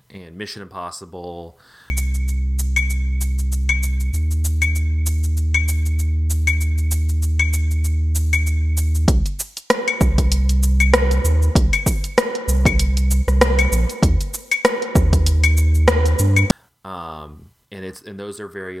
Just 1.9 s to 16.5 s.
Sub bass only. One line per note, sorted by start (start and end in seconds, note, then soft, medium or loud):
1.90 4.11 C2 medium
4.13 9.05 D#2 medium
9.08 9.22 C2 medium
10.01 11.20 C2 medium
11.24 11.49 D#2 medium
11.56 11.69 C2 medium
12.48 13.21 C2 medium
13.28 13.67 C2 medium
13.72 13.85 A#1 loud
14.03 14.16 D#2 medium
14.96 16.15 D#2 medium
16.19 16.44 G2 medium